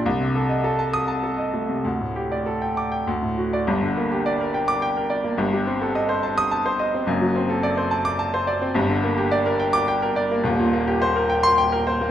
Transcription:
\new Staff \with { instrumentName = "Grand piano" } { \time 3/4 \key g \minor \tempo 4 = 106 << { r4. ees'''8 r4 | r4. d'''8 r8. d''16 | r4. r16 d'''8 r8. | r4. r16 ees'''8 r8. |
r4. r16 d'''8 r8. | r4. r16 d'''8 r8. | \key c \dorian r4. r16 c'''8 r8. | } \\ { c,16 c16 a'16 ees''16 a'16 a''8 a''16 a'16 ees''16 a16 c16 | d,16 a,16 g'16 d''16 a'16 g''8 g''16 d,16 a,16 fis'8 | <g,, g,>16 d16 bes16 g'16 d''16 bes'16 g''8 g''16 bes'16 d''16 bes16 | <g,, g,>16 g16 c'16 a'16 ees''16 c''16 a''8 a''16 c''16 ees''16 c'16 |
<fis,, fis,>16 fis16 c'16 a'16 d''16 c''16 a''8 a''16 c''16 d''16 c'16 | <g,, g,>16 d16 bes16 g'16 d''16 bes'16 g''8 g''16 bes'16 d''16 bes16 | <ees,, ees,>16 bes,16 bes16 g'16 c''16 bes'16 g''8 g''16 bes'16 c''16 bes16 | } >> }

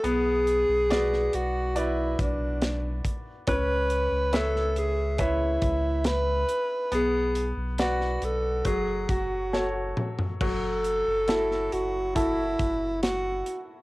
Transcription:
<<
  \new Staff \with { instrumentName = "Grand piano" } { \time 4/4 \key fis \minor \tempo 4 = 69 b4 <fis' b' d''>4 <fis' b' d''>4 r4 | cis'4 <b' cis'' e''>4 <b' cis'' e''>4 r4 | b4 <b' d'' fis''>4 fis4 <fis' a' cis''>4 | fis4 <e' fis' a'>4 <e' fis' a'>4 r4 | }
  \new Staff \with { instrumentName = "Alto saxophone" } { \time 4/4 \key fis \minor gis'4. fis'8 e'8 d'4 r8 | b'4 a'8 gis'8 e'4 b'4 | gis'8 r8 fis'8 a'8 gis'8 fis'4 r8 | a'4. fis'8 e'4 fis'8. r16 | }
  \new Staff \with { instrumentName = "Sub bass" } { \clef bass \time 4/4 \key fis \minor b,,8. b,,8. b,,4 b,,4 r8 | cis,8. cis,4.~ cis,16 cis,4 r8 | b,,8. b,,8. b,,8 fis,,8 fis,,4 r8 | fis,,8. fis,,8. fis,,4 fis,,4 r8 | }
  \new DrumStaff \with { instrumentName = "Drums" } \drummode { \time 4/4 hh8 hh8 <hh sn>16 sn16 hh8 hh8 <hh bd>8 <hh sn>8 <hh bd>8 | <hh bd>8 hh8 <hh sn>16 sn16 hh8 <hh bd>8 <hh bd>8 <hh sn>8 hh8 | hh8 hh8 <hh sn>16 sn16 hh8 <hh bd>8 <hh bd>8 sn8 toml16 tomfh16 | <cymc bd>8 hh8 <hh sn>16 sn16 hh8 <hh bd>8 <hh bd>8 <hh sn>8 hh8 | }
>>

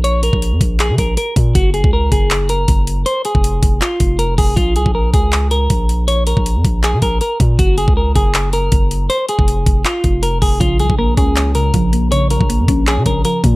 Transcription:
<<
  \new Staff \with { instrumentName = "Clean electric guitar" } { \time 4/4 \key bes \minor \tempo 4 = 159 des''8 bes'4. aes'8 bes'8 bes'8 r8 | ges'8 aes'8 bes'8 aes'4 bes'4. | c''8 aes'4. f'4 bes'8 aes'8 | f'8 aes'8 bes'8 aes'4 bes'4. |
des''8 bes'4. aes'8 bes'8 bes'8 r8 | ges'8 aes'8 bes'8 aes'4 bes'4. | c''8 aes'4. f'4 bes'8 aes'8 | f'8 aes'8 bes'8 aes'4 bes'4. |
des''8 bes'4. aes'8 bes'8 bes'8 r8 | }
  \new Staff \with { instrumentName = "Synth pluck" } { \clef bass \time 4/4 \key bes \minor r1 | r1 | r1 | r1 |
r1 | r1 | r1 | des8 f8 bes8 des'8 des''8 des8 f8 bes8 |
des8 f8 bes8 des'8 des''8 des8 f8 bes8 | }
  \new Staff \with { instrumentName = "808-style bass" } { \clef bass \time 4/4 \key bes \minor bes,,8. bes,,8 f,16 bes,,8. des16 bes,,8 r8 bes,8 | ges,,8. des,8. ges,,4. ges,,4 | r8. f,,8. f,,8 r8 f,,4 f,,8 | bes,,8 c,16 bes,,8. des,4. bes,,4~ |
bes,,8. bes,,8 f,16 bes,,8. des16 bes,,8 r8 bes,8 | ges,,8. des,8. ges,,4. ges,,4 | r8. f,,8. f,,8 r8 f,,4 f,,8 | bes,,8 c,16 bes,,8. des,4. bes,,4~ |
bes,,8. bes,,8 f,16 bes,,8. des16 bes,,8 r8 bes,8 | }
  \new DrumStaff \with { instrumentName = "Drums" } \drummode { \time 4/4 hh8 hh16 bd16 hh8 <hh bd>8 <hc hh>8 <hh bd>8 hh8 <hh bd>8 | <hh bd>8 hh16 bd16 r8 <hh bd>8 <hc hh>8 hh8 <hh bd>8 hh8 | hh8 hh16 bd16 hh8 <hh bd>8 <hc hh>8 <hh bd>8 hh8 <hho bd>8 | <hh bd>8 hh16 bd16 r8 <hh bd>8 <hc hh>8 hh8 <hh bd>8 hh8 |
hh8 hh16 bd16 hh8 <hh bd>8 <hc hh>8 <hh bd>8 hh8 <hh bd>8 | <hh bd>8 hh16 bd16 r8 <hh bd>8 <hc hh>8 hh8 <hh bd>8 hh8 | hh8 hh16 bd16 hh8 <hh bd>8 <hc hh>8 <hh bd>8 hh8 <hho bd>8 | <hh bd>8 hh16 bd16 r8 <hh bd>8 <hc hh>8 hh8 <hh bd>8 hh8 |
hh8 hh16 bd16 hh8 <hh bd>8 <hc hh>8 <hh bd>8 hh8 <hh bd>8 | }
>>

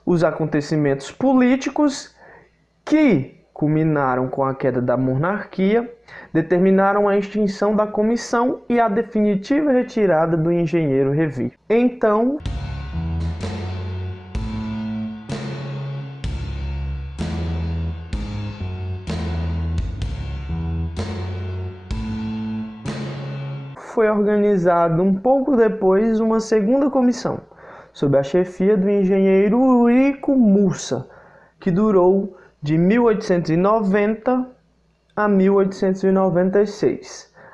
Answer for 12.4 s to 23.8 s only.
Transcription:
<<
  \new Staff \with { instrumentName = "Fingered electric bass" } { \clef bass \time 4/4 \key cis \minor \tempo 4 = 64 cis,8 e,8 fis,4 a,4 cis4 | cis,4 e,4 gis,8 fis,8 e,4 | cis,8 e,8 fis,4 a,4 cis4 | }
  \new DrumStaff \with { instrumentName = "Drums" } \drummode { \time 4/4 <cymc bd>8. sn16 <cymc sn>4 <cymc bd>4 <cymc sn>4 | <cymc bd>4 <cymc sn>4 <cymc bd>4 <cymc sn>8. bd16 | <cymc bd>4 <cymc sn>4 <cymc bd>4 <cymc sn>4 | }
>>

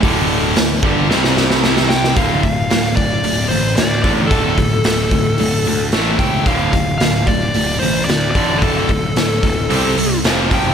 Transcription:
<<
  \new Staff \with { instrumentName = "Lead electric guitar" } { \time 4/4 \key d \minor \tempo 4 = 111 r2. r8 g''8 | f''8 f''4 d''4 c''8 d''8 d''8 | a'2. r8 g''8 | f''8 f''8 f''8 d''4 c''8 d''8 d''8 |
a'2. r8 g''8 | }
  \new Staff \with { instrumentName = "Distorted electric guitar" } { \clef bass \time 4/4 \key d \minor <d, a, d>4 <d, a,>8 <g, d g>8 <c g c'>2 | <d, a, d>8 <d, a,>8 <d, a,>8 <d, a,>8 <d, a,>8 <d, a,>8 <d, a,>8 <d, a, d>8 | <d, a, d>8 <d, a,>8 <d, a,>8 <d, a,>8 <d, a,>8 <d, a,>8 <a, e a>8 <a, e a>8 | <d, a, d>8 <d, a,>8 <d, a,>8 <d, a,>8 <d, a,>8 <d, a,>8 <d, a,>8 <d, a, d>8 |
<d, a, d>8 <d, a,>8 <d, a,>8 <d, a,>8 <c g c'>8 <c g>8 <f, c f>8 <f, c f>8 | }
  \new Staff \with { instrumentName = "Overdriven electric guitar" } { \clef bass \time 4/4 \key d \minor <d, a, d>4 <d, a,>8 <g, d g>8 <c g c'>2 | <d, a, d>8 <d, a,>8 <d, a,>8 <d, a,>8 <d, a,>8 <d, a,>8 <d, a,>8 <d, a, d>8 | <d, a, d>8 <d, a,>8 <d, a,>8 <d, a,>8 <d, a,>8 <d, a,>8 <a, e a>8 <a, e a>8 | <d, a, d>8 <d, a,>8 <d, a,>8 <d, a,>8 <d, a,>8 <d, a,>8 <d, a,>8 <d, a, d>8 |
<d, a, d>8 <d, a,>8 <d, a,>8 <d, a,>8 <c g c'>8 <c g>8 <f, c f>8 <f, c f>8 | }
  \new Staff \with { instrumentName = "Picked electric bass" } { \clef bass \time 4/4 \key d \minor d,,4 d,,8 g,,8 c,2 | d,,8 d,,8 d,,4 d,,8 a,,8 d,8 a,,8 | d,,8 d,,8 d,,8 d,,8 d,,8 d,8 a,,8 cis,8 | d,,8 d,,8 d,,4 d,,8 a,,8 d,8 a,,8 |
d,,8 d,,8 d,,8 d,,8 c,8 c,8 f,,8 f,,8 | }
  \new DrumStaff \with { instrumentName = "Drums" } \drummode { \time 4/4 <hho bd>4 <hho sn>8 bd8 sn16 sn16 sn16 sn16 sn16 sn16 sn16 sn16 | <hho bd>8 <hho bd>8 <hho sn>8 <hho bd>8 hho8 hho8 <hho sn>8 <hho bd>8 | <hho bd>8 <hho bd>8 <hho sn>8 <hho bd>8 hho8 hho8 <hho sn>8 <hho bd>8 | <hho bd>8 <hho bd>8 <hho sn>8 <hho bd>8 hho8 hho8 <hho sn>8 <hho bd>8 |
<hho bd>8 <hho bd>8 <hho sn>8 <hho bd>8 hho8 hho8 <hho sn>8 <hho bd>8 | }
>>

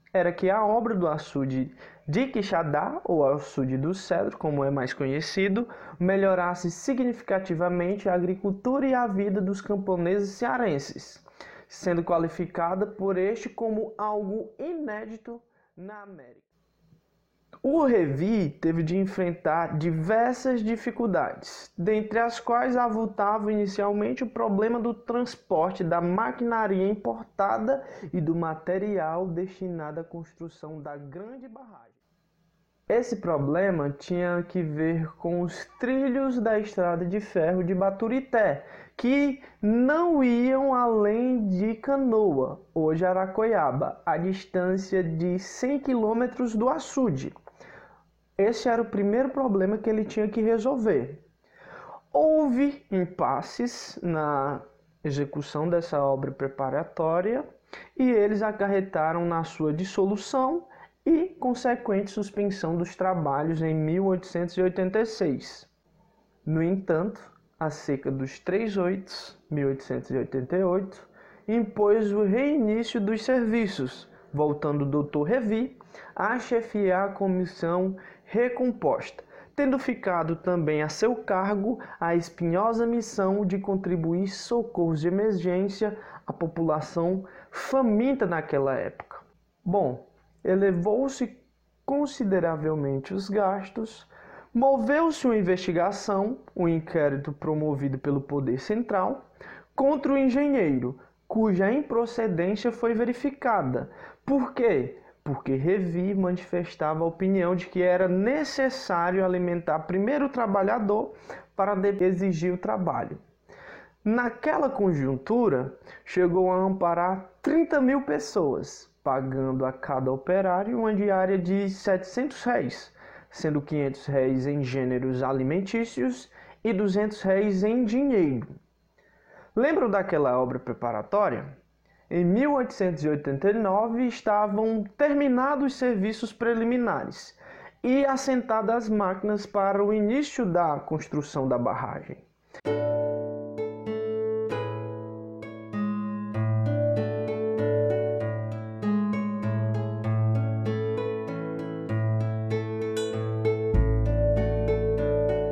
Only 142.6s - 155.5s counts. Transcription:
<<
  \new Staff \with { instrumentName = "Nylon-string guitar" } { \time 3/4 \key d \lydian \tempo 4 = 97 << { <d' fis' a'>4. a'4. | <e' gis' b'>4. cis''4. | r8 d'8 fis'8 a'8 d'8 fis'8 | r8 e'8 gis'8 cis''8 e'8 gis'8 |
r8 cis'8 e'8 b'8 cis'8 e'8~ | e'8 e'8 a'8 a'16 b'16 e'8 a'8~ | a'8 d'8 fis'8 a'8 d'8 fis'8 | } \\ { a,2 a4 | a,2 gis4 | a,4 a4 a,4 | a,4 gis4 a,4 |
a,4 a4 e4 | a,4 a4 a,4 | a,4 a4 a,4 | } >> }
  \new Staff \with { instrumentName = "Upright bass" } { \clef bass \time 3/4 \key d \lydian r2. | r2. | r2. | r2. |
r2. | r2. | a,,2. | }
>>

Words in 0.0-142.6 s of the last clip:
era que a obra do açude de Quixadá, ou açude do Cedro, como é mais conhecido, melhorasse significativamente a agricultura e a vida dos camponeses cearenses, sendo qualificada por este como algo inédito na América. O Revi teve de enfrentar diversas dificuldades, dentre as quais avultava inicialmente o problema do transporte da maquinaria importada e do material destinado à construção da grande barragem. Esse problema tinha que ver com os trilhos da estrada de ferro de Baturité, que não iam além de Canoa, hoje Aracoiaba, a distância de 100 quilômetros do açude. Esse era o primeiro problema que ele tinha que resolver. Houve impasses na execução dessa obra preparatória e eles acarretaram na sua dissolução e consequente suspensão dos trabalhos em 1886. No entanto, a seca dos Três Oitos, 1888, impôs o reinício dos serviços, voltando o Dr. Revi a chefiar a comissão recomposta, tendo ficado também a seu cargo a espinhosa missão de contribuir socorros de emergência à população faminta naquela época. Bom, elevou-se consideravelmente os gastos, moveu-se uma investigação, um inquérito promovido pelo Poder Central, contra o engenheiro, cuja improcedência foi verificada. Por quê? Porque Revi manifestava a opinião de que era necessário alimentar primeiro o trabalhador para exigir o trabalho. Naquela conjuntura, chegou a amparar 30 mil pessoas, pagando a cada operário uma diária de 700 réis, sendo 500 réis em gêneros alimentícios e 200 réis em dinheiro. Lembram daquela obra preparatória? Em 1889 estavam terminados os serviços preliminares e assentadas as máquinas para o início da construção da barragem.